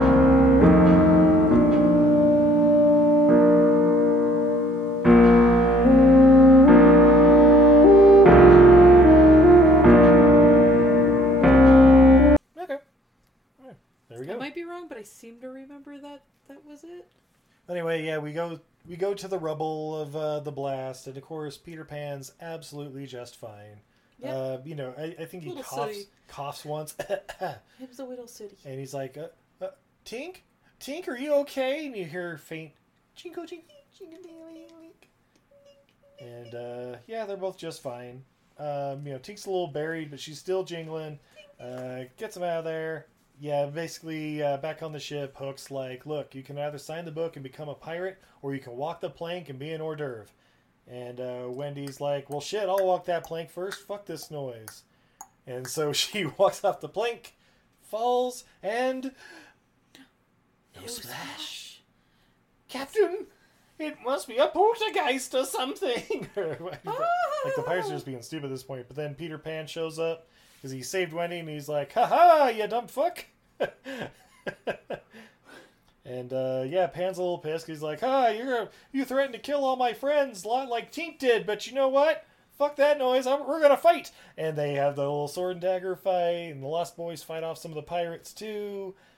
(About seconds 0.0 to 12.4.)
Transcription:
Already playing: grand piano C2 D#3 A#3 C4, french horn C4
0.61 grand piano F2 F3 A3 C4, french horn D#4
1.49 grand piano A#2, french horn D4
3.29 grand piano F3 A#3 D4
5.05 grand piano A#1 A#2, french horn A#3
5.86 french horn C4
6.65 grand piano F3 A#3 D4, french horn D4
7.85 french horn G4
8.25 grand piano C2 C3 F3 A3 D#4, french horn F4
9.04 french horn D#4
9.43 french horn F4
9.64 french horn D#4
9.83 grand piano A#2 F3 A#3 D4, french horn D4
11.43 grand piano C2, french horn C4
12.20 french horn D4

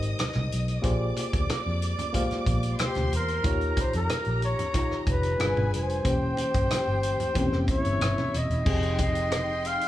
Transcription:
Already playing: fingered electric bass G#1, reed electric piano G#3 D#4 G4 A#4 C5, string section D#5 D#6
0.02 closed hi-hat
0.19 cross-stick, closed hi-hat, high conga
0.36 fingered electric bass C2, high conga
0.52 fingered electric bass B1, closed hi-hat
0.68 closed hi-hat
0.82 fingered electric bass A#1, reed electric piano A#3 F4 G4 G#4 C5 D5, string section D5 D6, kick, closed hi-hat, muted conga
1.17 closed hi-hat, muted conga
1.33 fingered electric bass D2, kick, closed hi-hat
1.49 muted fingered electric bass stroke, cross-stick, closed hi-hat, high conga
1.66 fingered electric bass F2
1.82 closed hi-hat
1.99 closed hi-hat, low conga
2.13 reed electric piano G#3 A#3 F4 G4 C5 F5, kick, closed hi-hat, muted conga, low conga
2.31 muted fingered electric bass stroke, cross-stick, closed hi-hat
2.46 fingered electric bass A#1, kick, closed hi-hat, low conga
2.63 closed hi-hat
2.79 flugelhorn G4, string section C5 C6, cross-stick, closed hi-hat, high conga
2.95 fingered electric bass D2, cross-stick, closed hi-hat, high conga
3.12 fingered electric bass E2, flugelhorn A#4, closed hi-hat
3.28 closed hi-hat
3.43 fingered electric bass D#2, reed electric piano D#3 D#4 F4 G4 C#5, string section G4 A#5, kick, closed hi-hat, muted conga
3.61 closed hi-hat
3.77 kick, closed hi-hat, muted conga
3.81 flugelhorn C5
3.93 fingered electric bass F2, flugelhorn A#4, closed hi-hat
4.09 cross-stick, closed hi-hat, high conga
4.25 fingered electric bass A#1, closed hi-hat
4.42 flugelhorn C#5, closed hi-hat
4.59 closed hi-hat, low conga
4.73 reed electric piano D#3 D#4 F4 G4 C#5, kick, closed hi-hat, muted conga
4.91 muted fingered electric bass stroke, cross-stick
5.07 fingered electric bass F1, flugelhorn B4, kick, closed hi-hat, muted conga
5.23 closed hi-hat
5.38 fingered electric bass G1, reed electric piano G3 D4 F4 G#4 A#4, string section G#4 G#5, cross-stick, closed hi-hat, high conga
5.48 reed electric piano B4
5.57 fingered electric bass G#1, high conga
5.73 fingered electric bass F1, flugelhorn C5, closed hi-hat
5.89 closed hi-hat
6.03 fingered electric bass E1, reed electric piano E3 A#3 C#4 G4 C5, string section G4 G5, kick, closed hi-hat, muted conga
6.37 closed hi-hat, muted conga
6.54 fingered electric bass G1, kick, closed hi-hat
6.71 cross-stick, closed hi-hat, high conga
6.87 fingered electric bass G1
7.03 closed hi-hat
7.20 closed hi-hat, low conga
7.34 fingered electric bass E1, reed electric piano E3 A#3 C4 C#4 G4, kick, closed hi-hat, muted conga, low conga
7.52 fingered electric bass F1, cross-stick
7.68 string section E4 E5, flugelhorn C#5, kick, closed hi-hat, low conga
7.85 fingered electric bass G1, closed hi-hat
8.01 fingered electric bass G1, cross-stick, closed hi-hat, high conga
8.18 cross-stick, high conga
8.33 fingered electric bass E1, flugelhorn D#5, closed hi-hat
8.50 fingered electric bass E1, closed hi-hat
8.65 fingered electric bass F1, reed electric piano F3 C4 D#4 G4 G#4, string section D#4 G5 C6, kick, crash, muted conga
8.83 closed hi-hat
8.99 flugelhorn D#5, kick, closed hi-hat, muted conga
9.15 closed hi-hat
9.32 cross-stick, closed hi-hat, high conga
9.65 flugelhorn F5, closed hi-hat
9.81 closed hi-hat

